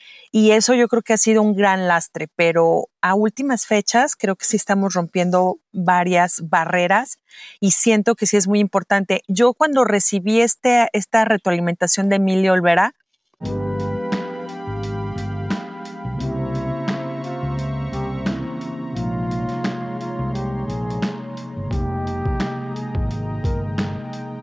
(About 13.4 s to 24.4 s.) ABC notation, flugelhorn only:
X:1
M:4/4
L:1/16
Q:"Swing 16ths" 1/4=87
K:Fm
V:1 name="Flugelhorn"
=B6 G6 z4 | =E6 F2 z2 G z4 z | F6 F2 G2 A3 z3 | G6 A2 z2 B z4 z |]